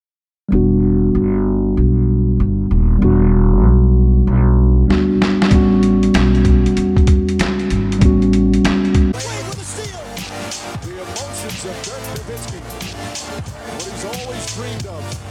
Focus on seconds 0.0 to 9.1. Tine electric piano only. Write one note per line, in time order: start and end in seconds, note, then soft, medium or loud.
0.49 2.96 G3 medium
0.49 2.97 B3 medium
0.53 2.98 D4 medium
0.53 2.99 F#4 medium
2.98 4.84 G3 medium
2.98 4.85 B3 medium
3.03 4.86 D4 medium
3.03 4.87 F#4 medium
4.88 5.47 G3 medium
4.88 5.49 B3 soft
4.88 5.52 D4 soft
4.88 5.52 F#4 soft
5.48 7.96 G3 medium
5.48 7.97 B3 medium
5.53 7.98 C#4 medium
5.53 7.99 F#4 medium
7.99 9.13 G3 medium
7.99 9.13 B3 medium
8.03 9.13 C#4 medium
8.03 9.13 F#4 medium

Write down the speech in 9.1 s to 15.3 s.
Wade with a steal. The emotions of Dirk Nowitzki. What he's always dreamed of.